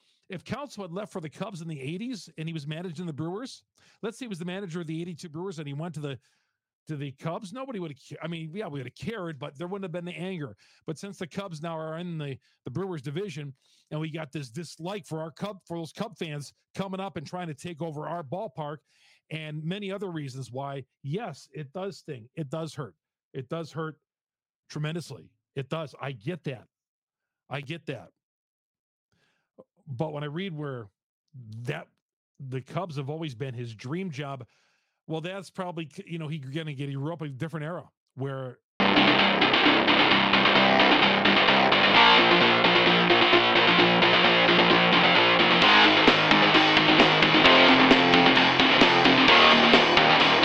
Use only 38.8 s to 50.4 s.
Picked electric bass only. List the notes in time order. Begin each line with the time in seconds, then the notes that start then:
38.94 C2
39.18 C1
39.63 C1
39.86 C1
40.09 C1
40.32 C1
40.55 C2
41.01 C1
41.25 G1
41.48 C2
41.71 G1
41.94 A#1
42.40 A#1
42.64 A#1
42.86 A#1
43.32 A#1
43.55 A#1
43.78 A#1
44.01 A#1
44.23 A#1
44.71 A#1
44.92 F1
45.16 A#1
45.39 F1
45.62 G#1
46.07 G#1
46.30 G#2
46.53 G#1
46.99 G#1
47.23 D#1
47.45 F1
47.68 F1
47.90 F2
48.36 F1
48.59 C1
48.81 F2
49.05 F1
49.28 D#1
49.74 D#1
49.97 D#2
50.20 D#1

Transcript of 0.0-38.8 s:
if Counsell had left for the Cubs in the 80s and he was managing the Brewers, let's say he was the manager of the 82 Brewers and he went to the to the Cubs, nobody would have. I mean, yeah, we would have cared, but there wouldn't have been the anger. But since the Cubs now are in the the Brewers division, and we got this dislike for our Cub for those Cub fans coming up and trying to take over our ballpark, and many other reasons why, yes, it does sting. It does hurt. It does hurt tremendously. It does. I get that. I get that. But when I read where that the Cubs have always been his dream job well, that's probably you know he's gonna get he grew up a different era where